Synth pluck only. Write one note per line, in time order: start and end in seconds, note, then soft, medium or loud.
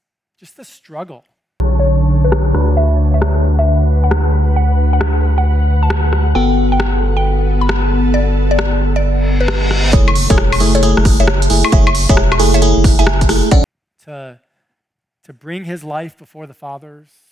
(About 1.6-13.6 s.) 1.79 2.05 C#5 medium
2.24 2.43 B4 medium
2.77 2.97 E5 medium
3.14 3.39 E5 medium
3.59 3.84 E5 medium
4.04 4.22 F#5 medium
4.56 4.77 F#5 medium
4.93 5.18 F#5 medium
5.38 5.63 F#5 medium
5.83 6.01 A5 medium
6.35 6.56 G5 medium
6.72 6.97 G5 medium
7.17 7.42 G5 medium
7.61 7.80 B5 medium
8.14 8.35 D5 medium
8.51 8.76 D5 medium
8.96 9.21 D5 medium
9.41 9.60 B4 medium
9.93 10.14 A4 medium
9.93 10.14 C#5 loud
10.30 10.55 A4 medium
10.30 10.55 C#5 medium
10.75 11.00 A4 medium
10.75 11.00 C#5 loud
11.20 11.39 C#5 medium
11.20 11.39 E5 medium
11.73 11.93 C#5 medium
11.73 11.93 E5 loud
12.09 12.35 C#5 medium
12.09 12.35 E5 medium
12.54 12.79 C#5 medium
12.54 12.79 E5 loud
12.99 13.18 E5 medium
12.99 13.18 G#5 medium
13.51 13.64 D5 medium
13.51 13.64 F#5 loud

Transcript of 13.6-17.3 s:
to, to bring his life before the Father's,